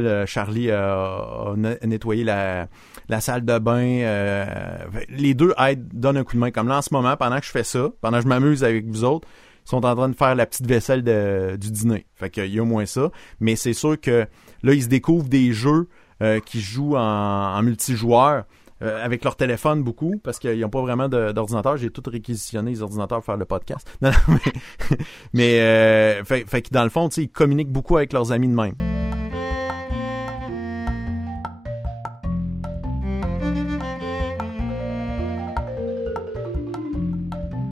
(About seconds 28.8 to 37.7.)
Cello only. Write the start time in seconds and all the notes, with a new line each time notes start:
Already playing: A3
29.33 C4
29.91 C4
30.40 C4
30.48 A#3
33.03 G3
33.22 F3
33.42 D4
33.55 D4
33.67 D4
33.81 C4
33.99 C4
34.39 A3
34.60 A#3